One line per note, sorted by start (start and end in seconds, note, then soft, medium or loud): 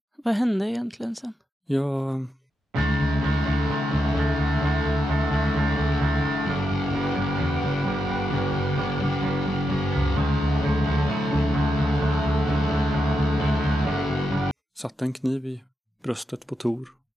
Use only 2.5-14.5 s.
2.75 2.94 D2 medium
2.75 3.50 D3 medium
2.75 3.22 D3 medium
2.75 3.21 E3 medium
2.75 3.22 A3 medium
2.75 3.23 A3 medium
2.75 3.23 D4 medium
2.75 3.23 E4 medium
2.75 3.24 F#4 medium
2.75 6.43 A4 medium
2.75 6.43 E5 medium
2.75 6.43 F#5 medium
2.75 13.81 D6 medium
3.00 3.17 D2 medium
3.21 3.41 D2 medium
3.21 4.13 D3 medium
3.21 3.70 E3 medium
3.21 3.49 A3 medium
3.21 3.47 A3 medium
3.21 3.45 D4 medium
3.21 3.47 E4 medium
3.21 3.45 F#4 medium
3.45 3.64 D2 medium
3.45 3.92 A3 medium
3.45 3.70 A3 medium
3.45 3.90 D4 medium
3.45 3.71 E4 medium
3.45 3.72 F#4 medium
3.69 4.39 D3 medium
3.69 4.15 E3 medium
3.69 4.16 A3 medium
3.69 4.17 E4 medium
3.69 4.19 F#4 medium
3.91 4.10 D2 medium
3.91 4.13 A3 medium
3.91 4.15 D4 medium
4.13 4.32 D2 medium
4.13 4.59 D3 medium
4.13 4.61 E3 medium
4.13 4.59 A3 medium
4.13 4.61 D4 loud
4.17 4.40 A3 medium
4.17 4.39 E4 medium
4.17 4.38 F#4 medium
4.38 4.56 D2 medium
4.38 4.63 A3 medium
4.38 4.63 E4 medium
4.38 4.64 F#4 medium
4.60 4.79 D2 medium
4.60 5.05 D3 loud
4.60 5.32 D3 medium
4.60 5.06 E3 medium
4.60 5.08 A3 medium
4.60 5.09 D4 loud
4.65 5.09 E4 medium
4.65 5.10 F#4 medium
4.85 5.02 D2 medium
5.07 5.26 D2 medium
5.07 5.54 D3 medium
5.07 5.53 E3 medium
5.07 5.32 A3 medium
5.07 5.34 A3 medium
5.07 5.30 D4 medium
5.07 5.33 E4 medium
5.11 5.31 F#4 medium
5.31 5.48 D2 medium
5.31 5.77 A3 medium
5.31 5.76 D4 medium
5.31 5.55 E4 medium
5.31 5.57 F#4 medium
5.35 5.55 A3 soft
5.54 5.72 D2 medium
5.54 6.24 D3 medium
5.54 5.98 E3 medium
5.54 6.00 A3 medium
5.54 6.01 E4 medium
5.54 6.02 F#4 medium
5.76 5.96 D2 medium
5.76 5.99 A3 medium
5.76 6.01 D4 medium
5.99 6.18 D2 medium
5.99 6.45 D3 medium
5.99 6.45 E3 medium
5.99 6.46 A3 medium
5.99 6.26 A3 medium
5.99 9.51 D4 medium
5.99 6.24 E4 medium
5.99 6.24 F#4 medium
6.24 6.48 A3 medium
6.24 6.47 E4 medium
6.24 6.50 F#4 medium
6.46 6.64 G1 medium
6.46 6.91 G2 loud
6.46 7.37 G2 medium
6.46 6.92 D3 medium
6.46 6.91 D3 medium
6.46 6.94 G3 loud
6.46 10.13 B4 medium
6.46 10.13 F#5 medium
6.46 10.13 G5 medium
6.50 6.95 B3 loud
6.50 6.95 D4 medium
6.70 6.88 G1 medium
6.92 7.11 G1 medium
6.92 7.84 G2 medium
6.92 7.37 D3 medium
6.92 7.17 D3 medium
6.92 7.15 G3 medium
6.92 7.17 B3 medium
6.92 7.15 D4 medium
7.15 7.34 G1 medium
7.15 7.64 D3 medium
7.15 7.62 G3 medium
7.15 7.39 B3 medium
7.15 7.40 D4 medium
7.37 7.58 E2 medium
7.37 8.08 G2 medium
7.37 7.83 D3 medium
7.37 7.85 B3 medium
7.37 7.87 D4 medium
7.63 7.80 G1 medium
7.63 7.85 D3 soft
7.63 7.86 G3 medium
7.84 8.04 G1 medium
7.84 8.30 G2 medium
7.84 8.31 D3 medium
7.84 8.30 D3 medium
7.84 8.32 G3 medium
7.84 8.08 B3 medium
7.84 8.07 D4 medium
8.07 8.27 G1 medium
8.07 8.32 B3 medium
8.07 8.33 D4 medium
8.30 8.50 G1 medium
8.30 9.01 G2 medium
8.30 8.76 G2 loud
8.30 8.78 D3 loud
8.30 8.75 D3 medium
8.30 8.78 G3 medium
8.30 8.77 B3 medium
8.30 8.79 D4 medium
8.56 8.73 G1 medium
8.76 8.96 G1 medium
8.76 9.24 G2 medium
8.76 9.22 D3 medium
8.76 9.01 D3 medium
8.76 9.00 G3 medium
8.76 9.01 B3 medium
8.76 8.99 D4 medium
9.00 9.19 G1 medium
9.00 9.47 D3 medium
9.00 9.45 G3 medium
9.00 9.23 B3 medium
9.00 9.25 D4 medium
9.22 9.42 G1 medium
9.22 9.93 G2 medium
9.22 9.67 D3 medium
9.22 9.70 B3 medium
9.22 9.72 D4 medium
9.47 9.65 G1 medium
9.47 9.68 D3 medium
9.47 9.69 G3 medium
9.68 9.88 G1 medium
9.68 10.14 G2 medium
9.68 10.14 D3 medium
9.68 10.15 G3 loud
9.68 9.93 B3 medium
9.68 9.92 D4 medium
9.92 10.12 C#2 medium
9.92 10.16 F#3 medium
9.92 10.16 B3 medium
9.92 10.18 D4 medium
10.15 10.35 D2 medium
10.15 10.61 D3 medium
10.15 10.60 D3 medium
10.15 10.62 F#3 medium
10.15 10.62 A3 loud
10.15 10.63 A3 medium
10.15 10.63 D4 medium
10.15 10.64 E4 medium
10.15 13.82 A4 medium
10.15 13.83 E5 medium
10.15 14.51 F#5 medium
10.41 10.58 D2 medium
10.61 11.06 D3 medium
10.61 11.54 D3 medium
10.61 10.88 F#3 medium
10.61 10.86 A3 medium
10.61 10.87 A3 medium
10.61 10.84 D4 medium
10.61 10.85 E4 medium
10.65 10.82 D2 medium
10.84 11.04 D2 medium
10.84 11.32 A3 medium
10.84 11.08 A3 medium
10.84 11.31 D4 medium
10.84 11.09 E4 medium
10.88 11.08 F#3 medium
11.07 11.27 B2 medium
11.07 11.52 D3 medium
11.07 11.53 F#3 medium
11.07 11.54 A3 medium
11.07 11.55 E4 medium
11.31 11.50 D2 medium
11.31 11.54 A3 soft
11.31 11.56 D4 medium
11.53 11.73 D2 medium
11.53 11.98 D3 medium
11.53 11.99 D3 medium
11.53 11.80 F#3 medium
11.53 11.78 A3 medium
11.53 12.01 A3 medium
11.53 12.02 D4 loud
11.53 11.76 E4 medium
11.77 11.96 D2 medium
11.77 12.00 F#3 medium
11.77 12.01 A3 medium
11.77 12.02 E4 medium
12.00 12.18 D2 medium
12.00 12.46 D3 medium
12.00 12.45 D3 medium
12.00 12.47 F#3 medium
12.00 12.48 A3 medium
12.00 12.47 A3 loud
12.00 12.49 D4 loud
12.00 12.49 E4 medium
12.25 12.42 D2 medium
12.46 12.65 D2 medium
12.46 12.93 D3 medium
12.46 12.90 D3 medium
12.46 12.72 F#3 medium
12.46 12.70 A3 medium
12.46 12.69 D4 medium
12.50 12.67 E4 medium
12.69 12.88 D2 medium
12.69 12.93 F#3 medium
12.69 12.93 A3 medium
12.69 13.16 A3 medium
12.69 13.14 D4 medium
12.69 12.93 E4 medium
12.91 13.11 D2 medium
12.91 13.37 D3 medium
12.91 13.39 F#3 medium
12.91 13.39 A3 medium
12.91 13.41 E4 loud
13.15 13.34 D2 medium
13.15 13.38 A3 medium
13.15 13.40 D4 medium
13.38 13.58 D2 medium
13.38 13.83 D3 medium
13.38 13.84 D3 medium
13.38 13.63 F#3 medium
13.38 13.84 A3 medium
13.38 13.61 A3 medium
13.38 14.51 D4 medium
13.42 13.59 E4 medium
13.60 13.81 D2 medium
13.60 13.87 F#3 medium
13.60 13.84 A3 medium
13.60 13.83 E4 medium
13.84 14.04 G1 medium
13.84 14.51 G2 medium
13.84 14.30 G2 medium
13.84 14.29 D3 medium
13.84 14.32 D3 medium
13.84 14.33 G3 loud
13.84 14.32 B3 loud
13.84 14.33 D4 medium
13.84 14.51 B4 medium
13.84 14.51 G5 medium
13.84 14.51 D6 medium
14.10 14.26 G1 medium
14.30 14.49 G1 loud
14.30 14.51 G2 medium
14.30 14.51 D3 medium
14.30 14.51 G3 medium
14.30 14.51 B3 medium
14.30 14.51 D4 medium